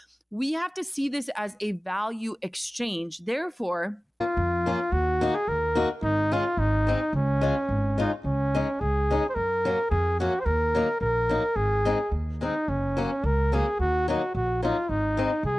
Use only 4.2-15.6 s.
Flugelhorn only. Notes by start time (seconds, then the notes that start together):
Already playing: F4
4.93 F#4
5.34 G#4
5.48 A#4
6.03 D#4
6.32 F4
6.59 D#4
7.16 C#4
8.00 D#4
8.25 C#4
8.80 G#4
9.29 C5
9.35 A#4
9.90 G#4
10.20 F#4
10.40 C5
10.45 A#4
11.01 A#4
11.56 G#4
12.43 D#4
12.69 C#4
13.25 A#4
13.54 G#4
13.80 F#4
14.09 F#4
14.35 F#4
14.64 F4
14.89 D#4
15.45 G#4